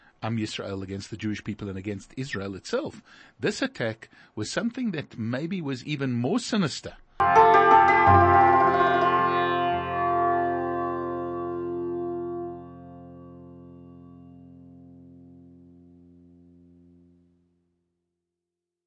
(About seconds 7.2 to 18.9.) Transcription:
7.20 7.82 F2 medium
7.20 8.07 C3 medium
7.20 7.26 F3 medium
7.20 8.06 F4 medium
7.20 7.53 G4 loud
7.20 7.35 A4 loud
7.26 8.63 F3 medium
7.36 7.70 A4 loud
7.36 tabla na medium
7.54 7.88 G4 loud
7.54 tabla te medium
7.71 10.65 A4 loud
7.71 tabla te loud
7.82 9.71 F2 medium
7.88 11.01 G4 loud
7.88 tabla te medium
8.07 15.22 C3 medium
8.07 8.14 F4 medium
8.07 tabla na loud
8.07 tabla ge loud
8.14 8.20 F4 medium
8.21 8.27 F4 medium
8.27 8.33 F4 medium
8.34 8.40 F4 medium
8.41 8.47 F4 medium
8.47 8.52 F4 medium
8.53 8.60 F4 medium
8.60 9.18 F3 medium
8.60 8.66 F4 medium
8.67 8.73 F4 medium
8.74 8.79 F4 medium
8.80 8.86 F4 medium
8.87 8.93 F4 medium
8.94 9.01 F4 medium
9.01 12.38 F4 medium
9.18 16.19 F3 medium
9.72 16.87 F2 medium

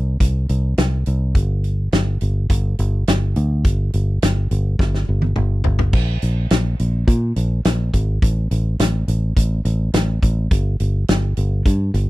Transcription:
0.00 0.18 C2 medium
0.20 0.47 C2 medium
0.20 kick medium
0.20 closed hi-hat medium
0.49 0.76 C2 medium
0.49 closed hi-hat medium
0.77 1.05 C2 medium
0.77 snare loud
0.77 closed hi-hat medium
1.06 1.34 C2 medium
1.06 closed hi-hat medium
1.35 1.89 G1 medium
1.35 kick medium
1.35 closed hi-hat medium
1.64 closed hi-hat soft
1.92 2.19 G1 medium
1.92 snare loud
1.92 closed hi-hat medium
2.21 2.48 G1 medium
2.21 closed hi-hat medium
2.49 2.77 G1 medium
2.49 kick medium
2.49 closed hi-hat medium
2.79 3.06 G1 medium
2.79 closed hi-hat medium
3.07 3.34 G1 medium
3.07 snare medium
3.07 closed hi-hat medium
3.36 3.63 D2 medium
3.36 closed hi-hat soft
3.64 3.91 G1 medium
3.64 kick medium
3.64 closed hi-hat medium
3.93 4.20 G1 medium
3.93 closed hi-hat medium
4.22 4.49 G1 medium
4.22 snare loud
4.22 closed hi-hat medium
4.51 4.77 G1 medium
4.51 closed hi-hat medium
4.79 5.06 G1 medium
4.79 kick medium
4.79 snare medium
4.95 snare soft
5.09 5.35 G1 medium
5.22 high tom medium
5.36 5.63 G1 medium
5.36 mid tom medium
5.64 5.92 G1 medium
5.64 floor tom medium
5.79 floor tom medium
5.93 6.17 A#1 medium
5.93 kick medium
5.93 crash medium
6.22 6.46 A#1 medium
6.22 closed hi-hat medium
6.50 6.75 A#1 medium
6.50 snare loud
6.50 closed hi-hat medium
6.79 7.03 A#1 medium
6.79 closed hi-hat medium
7.07 7.31 A#2 medium
7.07 kick medium
7.07 closed hi-hat medium
7.36 7.60 A#1 medium
7.36 closed hi-hat medium
7.65 7.89 A#1 medium
7.65 snare loud
7.65 closed hi-hat medium
7.94 8.18 G#1 medium
7.94 kick medium
7.94 closed hi-hat medium
8.22 8.46 A1 medium
8.22 kick loud
8.22 closed hi-hat medium
8.51 8.75 A1 medium
8.51 closed hi-hat medium
8.79 9.03 A1 medium
8.79 snare medium
8.79 closed hi-hat loud
9.08 9.32 A1 medium
9.08 closed hi-hat medium
9.37 9.60 A1 medium
9.37 kick medium
9.37 closed hi-hat loud
9.65 9.89 A1 medium
9.65 closed hi-hat medium
9.93 10.18 A1 medium
9.93 snare loud
9.93 closed hi-hat medium
10.22 10.46 A1 medium
10.22 kick medium
10.22 closed hi-hat medium
10.51 10.75 G1 medium
10.51 kick medium
10.51 closed hi-hat medium
10.80 11.04 G1 medium
10.80 closed hi-hat medium
11.08 11.33 G1 medium
11.08 snare loud
11.08 closed hi-hat medium
11.37 11.61 G1 medium
11.37 closed hi-hat medium
11.66 11.90 G2 medium
11.66 kick medium
11.66 closed hi-hat medium
11.94 12.10 G1 medium
11.94 closed hi-hat medium

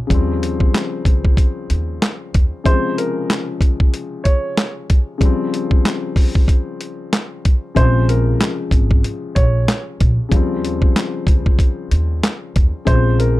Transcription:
0.07 0.67 D#2 loud
0.07 2.60 C#3 medium
0.07 2.61 F3 medium
0.07 kick loud
0.11 2.62 G3 medium
0.11 2.64 C4 medium
0.11 closed hi-hat medium
0.43 closed hi-hat medium
0.60 kick medium
0.74 snare loud
0.74 clap loud
0.74 closed hi-hat medium
1.05 1.34 C#2 loud
1.05 kick medium
1.05 closed hi-hat medium
1.25 kick medium
1.37 kick medium
1.37 closed hi-hat medium
1.70 1.98 D#2 medium
1.70 closed hi-hat medium
2.02 snare loud
2.02 clap medium
2.02 closed hi-hat medium
2.34 2.50 D#2 medium
2.34 kick loud
2.34 closed hi-hat medium
2.64 5.16 C#3 medium
2.64 5.17 F3 medium
2.64 2.94 C5 loud
2.64 kick loud
2.64 closed hi-hat medium
2.69 5.20 C3 medium
2.69 5.19 G#3 medium
2.98 3.44 A#4 medium
2.98 closed hi-hat medium
3.30 snare loud
3.30 clap loud
3.30 closed hi-hat medium
3.61 kick medium
3.61 closed hi-hat medium
3.80 kick medium
3.94 closed hi-hat medium
4.24 4.71 C#5 medium
4.24 kick medium
4.24 closed hi-hat medium
4.57 snare loud
4.57 clap medium
4.57 closed hi-hat medium
4.90 kick loud
4.90 closed hi-hat medium
5.18 7.71 C#3 medium
5.18 7.72 F3 medium
5.18 kick loud
5.18 closed hi-hat medium
5.23 7.73 G3 medium
5.23 7.74 C4 medium
5.54 closed hi-hat medium
5.71 kick medium
5.85 snare loud
5.85 clap loud
5.85 closed hi-hat medium
6.16 kick loud
6.16 open hi-hat medium
6.35 kick loud
6.48 kick medium
6.48 closed hi-hat medium
6.81 closed hi-hat medium
7.13 snare loud
7.13 clap medium
7.13 closed hi-hat medium
7.45 kick loud
7.45 closed hi-hat medium
7.75 8.33 A#1 loud
7.75 10.27 C#3 medium
7.75 10.28 F3 medium
7.75 8.05 C5 loud
7.75 kick loud
7.75 closed hi-hat medium
7.80 10.30 C3 medium
7.80 10.29 G#3 medium
8.09 8.55 A#4 medium
8.09 closed hi-hat medium
8.41 snare loud
8.41 clap loud
8.41 closed hi-hat medium
8.71 9.00 G#1 loud
8.71 kick medium
8.71 closed hi-hat medium
8.91 kick medium
9.04 closed hi-hat medium
9.35 9.65 A#1 medium
9.35 9.82 C#5 medium
9.35 kick medium
9.35 closed hi-hat medium
9.68 snare loud
9.68 clap medium
9.68 closed hi-hat medium
10.00 10.16 A#1 medium
10.00 kick loud
10.00 closed hi-hat medium
10.29 10.89 D#2 loud
10.29 12.81 C#3 medium
10.29 12.83 F3 medium
10.29 kick loud
10.29 closed hi-hat medium
10.34 12.84 G3 medium
10.34 12.85 C4 medium
10.65 closed hi-hat medium
10.82 kick medium
10.96 snare loud
10.96 clap loud
10.96 closed hi-hat medium
11.27 11.55 C#2 loud
11.27 kick medium
11.27 closed hi-hat medium
11.46 kick medium
11.59 kick medium
11.59 closed hi-hat medium
11.91 12.20 D#2 medium
11.91 closed hi-hat medium
12.23 snare loud
12.23 clap medium
12.23 closed hi-hat medium
12.56 12.71 D#2 medium
12.56 kick loud
12.56 closed hi-hat medium
12.85 13.39 A#1 loud
12.85 13.39 C#3 medium
12.85 13.39 F3 medium
12.85 13.16 C5 medium
12.85 kick loud
12.85 closed hi-hat medium
12.90 13.39 C3 medium
12.90 13.39 G#3 medium
13.19 13.39 A#4 medium
13.19 closed hi-hat medium

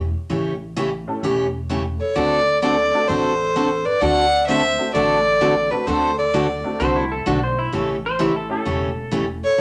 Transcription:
0.00 0.12 E1 medium
0.30 1.05 A1 medium
0.30 0.53 C#3 medium
0.30 0.52 E3 soft
0.30 0.53 A3 medium
0.30 0.53 C#4 medium
0.30 0.53 G4 medium
0.76 0.89 C#3 medium
0.76 0.89 E3 medium
0.76 0.89 A3 medium
0.76 0.89 C#4 medium
0.76 0.89 G4 medium
1.08 1.22 A3 medium
1.08 1.22 C#4 medium
1.08 1.22 E4 soft
1.08 1.22 G4 soft
1.08 1.22 A4 medium
1.23 1.97 E1 medium
1.23 1.46 C#3 medium
1.23 1.46 E3 medium
1.23 1.46 A3 medium
1.23 1.46 C#4 medium
1.23 1.46 G4 medium
1.69 1.81 C#3 medium
1.69 1.81 E3 medium
1.69 1.82 A3 medium
1.69 1.82 C#4 medium
1.69 1.82 G4 medium
2.00 2.16 A4 medium
2.00 2.17 C#5 medium
2.15 2.90 D2 medium
2.15 2.38 D3 medium
2.15 2.38 A3 medium
2.15 2.38 C4 medium
2.15 2.39 F#4 medium
2.15 2.61 A4 medium
2.15 2.39 A4 medium
2.15 2.61 D5 loud
2.62 2.74 D3 medium
2.62 2.74 A3 medium
2.62 2.74 C4 medium
2.62 2.75 F#4 medium
2.62 3.08 A4 medium
2.62 2.75 A4 medium
2.62 3.09 D5 loud
2.93 3.07 A3 medium
2.93 3.07 C4 medium
2.93 3.08 D4 medium
2.93 3.08 F#4 medium
2.93 3.08 A4 medium
3.08 3.83 A1 medium
3.08 3.31 D3 soft
3.08 3.32 A3 medium
3.08 3.32 C4 medium
3.08 3.32 F#4 medium
3.08 3.87 A4 medium
3.08 3.32 A4 medium
3.08 3.87 C5 medium
3.56 3.67 D3 medium
3.56 3.68 A3 medium
3.56 3.68 C4 medium
3.56 3.68 F#4 medium
3.56 3.68 A4 medium
3.85 4.02 B4 medium
3.85 4.03 D5 medium
4.01 4.76 D2 medium
4.01 4.24 D3 medium
4.01 4.24 A3 medium
4.01 4.24 C4 medium
4.01 4.25 F#4 medium
4.01 4.25 A4 medium
4.01 4.47 D5 medium
4.01 4.46 F#5 loud
4.47 4.60 D3 medium
4.47 4.60 A3 medium
4.47 4.60 C4 medium
4.47 4.61 F#4 medium
4.47 4.61 A4 medium
4.47 4.91 C5 medium
4.47 4.90 E5 loud
4.78 4.93 A3 medium
4.78 4.93 C4 medium
4.78 4.93 D4 medium
4.78 4.93 F#4 medium
4.78 4.93 A4 medium
4.94 5.69 A1 medium
4.94 5.17 D3 medium
4.94 5.17 A3 medium
4.94 5.17 C4 medium
4.94 5.17 F#4 medium
4.94 5.72 A4 medium
4.94 5.17 A4 medium
4.94 5.73 D5 loud
5.41 5.53 D3 medium
5.41 5.53 A3 medium
5.41 5.53 C4 medium
5.41 5.53 F#4 medium
5.41 5.53 A4 medium
5.70 5.85 A3 medium
5.70 5.85 C4 medium
5.70 5.86 D4 medium
5.70 5.89 F#4 medium
5.70 5.86 F#4 medium
5.70 5.86 A4 medium
5.70 5.88 B4 medium
5.86 6.62 D2 medium
5.86 6.10 D3 medium
5.86 6.10 A3 medium
5.86 6.10 C4 medium
5.86 6.10 F#4 medium
5.86 6.17 A4 medium
5.86 6.10 A4 medium
5.86 6.18 C5 medium
6.18 6.76 A4 medium
6.18 6.76 D5 medium
6.34 6.46 D3 medium
6.34 6.46 A3 medium
6.34 6.46 C4 medium
6.34 6.46 F#4 medium
6.34 6.46 A4 medium
6.64 6.78 A3 medium
6.64 6.78 C4 medium
6.64 6.79 D4 medium
6.64 6.79 F#4 medium
6.64 6.79 A4 medium
6.80 7.20 C2 medium
6.80 7.03 D3 medium
6.80 7.03 A3 medium
6.80 7.03 C4 medium
6.80 7.03 F#4 medium
6.80 7.03 A4 medium
6.80 6.95 C5 medium
6.96 7.11 E4 medium
7.12 7.26 A4 medium
7.26 7.66 B1 medium
7.26 7.38 D3 medium
7.26 7.38 A3 medium
7.26 7.38 C4 medium
7.26 7.42 D4 medium
7.26 7.39 F#4 medium
7.26 7.39 A4 medium
7.44 7.58 C5 medium
7.59 7.73 E4 medium
7.72 8.47 A1 medium
7.72 7.95 C#3 medium
7.72 7.95 E3 medium
7.72 7.96 A3 medium
7.72 7.96 C#4 medium
7.72 7.96 G4 medium
7.72 7.89 A4 medium
8.06 8.20 C5 loud
8.19 8.31 C#3 medium
8.19 8.31 E3 medium
8.19 8.31 A3 medium
8.19 8.31 C#4 medium
8.19 8.35 E4 medium
8.19 8.32 G4 medium
8.36 8.50 A4 medium
8.50 8.64 A3 medium
8.50 8.64 C#4 medium
8.50 8.64 E4 medium
8.50 8.64 G4 medium
8.50 8.64 A4 medium
8.50 9.26 A4 medium
8.65 9.40 E1 medium
8.65 8.88 C#3 medium
8.65 8.88 E3 medium
8.65 8.88 A3 medium
8.65 8.89 C#4 medium
8.65 8.89 G4 medium
9.11 9.24 C#3 medium
9.11 9.24 E3 medium
9.11 9.24 A3 medium
9.11 9.24 C#4 medium
9.11 9.24 G4 medium
9.44 9.60 A4 medium
9.44 9.60 C#5 loud

